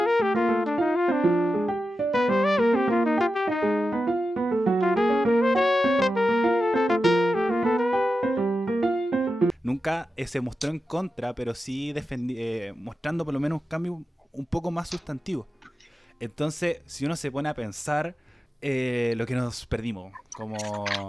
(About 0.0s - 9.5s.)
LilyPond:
<<
  \new Staff \with { instrumentName = "Trumpet" } { \time 4/4 \key bes \major \tempo 4 = 202 bes'8 g'8 f'4 d'8 ees'8 f'8 d'8~ | d'4. r4. b'8 c''8 | d''8 bes'8 g'8 f'8 ees'8 f'8 g'8 ees'8~ | ees'4. r2 r8 |
f'8 aes'4 bes'8 c''8 des''4. | c''8 bes'4. a'8 a'8 f'8 bes'8~ | bes'8 g'8 f'8 a'8 b'2 | r1 | }
  \new Staff \with { instrumentName = "Grand piano" } { \time 4/4 \key bes \major r8 <a a'>8 <bes bes'>8 <a a'>4 <f' f''>4 <c' c''>8 | <f f'>4 <aes aes'>8 <g' g''>4 <d' d''>8 <b b'>8 <g g'>8~ | <g g'>8 <bes bes'>8 <c' c''>8 <bes bes'>4 <g' g''>4 <ees' ees''>8 | <aes aes'>4 <ces' ces''>8 <f' f''>4 <ces' ces''>8 <a a'>8 <ges ges'>8~ |
<ges ges'>8 <bes bes'>8 <des' des''>8 <bes bes'>4 <ges' ges''>4 <c' c''>8 | <g g'>4 <bes bes'>8 <f' f''>4 <c' c''>8 <a a'>8 <f f'>8~ | <f f'>8 <a a'>8 <bes bes'>8 <ces' ces''>4 <g' g''>4 <c' c''>8 | <g g'>4 <bes bes'>8 <f' f''>4 <c' c''>8 <a a'>8 <f f'>8 | }
>>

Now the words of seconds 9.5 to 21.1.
Nunca eh, se mostró en contra, pero sí eh, mostrando por lo menos un cambio un poco más sustantivo. Entonces, si uno se pone a pensar eh, lo que nos perdimos, como